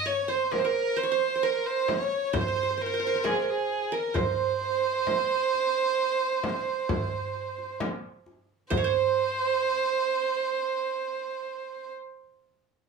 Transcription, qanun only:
0.00 0.54 D#5 medium
0.06 0.34 C#5 medium
0.28 0.96 C5 medium
0.65 1.43 A#4 medium
0.97 1.09 C5 medium
1.03 1.18 C#5 medium
1.12 1.35 C5 medium
1.35 2.33 C5 medium
1.43 2.56 A#4 medium
2.33 2.40 C5 medium
2.41 2.48 C5 medium
2.48 2.56 C5 medium
2.56 2.63 C5 soft
2.63 2.70 C5 medium
2.71 2.77 C5 soft
2.77 2.86 C5 soft
2.86 2.93 C5 soft
2.94 2.99 C5 medium
3.00 3.06 C5 soft
3.07 4.12 C5 medium
3.15 3.92 A#4 medium
3.24 4.45 G#4 medium
3.92 5.05 A#4 medium
4.14 7.75 C5 medium
8.70 8.83 C5 medium
8.77 8.90 C#5 medium
8.84 12.01 C5 medium

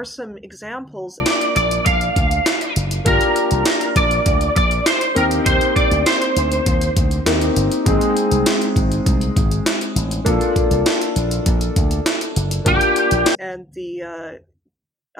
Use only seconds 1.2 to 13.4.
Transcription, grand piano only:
1.20 3.01 A#3 medium
1.20 3.02 D4 medium
1.20 3.02 F4 medium
1.20 3.03 A5 medium
3.05 5.11 A#3 medium
3.05 5.12 D4 medium
3.05 5.12 F4 medium
3.05 5.13 G4 medium
5.15 7.21 A#3 medium
5.15 7.22 C4 medium
5.15 7.22 D#4 medium
5.15 7.23 G4 medium
7.26 7.86 A#3 medium
7.26 7.84 C4 soft
7.26 7.85 D#4 soft
7.26 7.87 G4 medium
7.85 10.22 G#3 medium
7.85 10.22 C4 medium
7.85 10.22 D#4 medium
7.85 10.23 G#4 medium
10.25 12.61 A#3 medium
10.25 12.62 D4 medium
10.25 12.62 F4 medium
10.25 12.63 A4 medium
12.65 13.35 A#3 medium
12.65 13.35 D4 medium
12.65 13.35 F4 medium
12.65 13.35 G4 medium

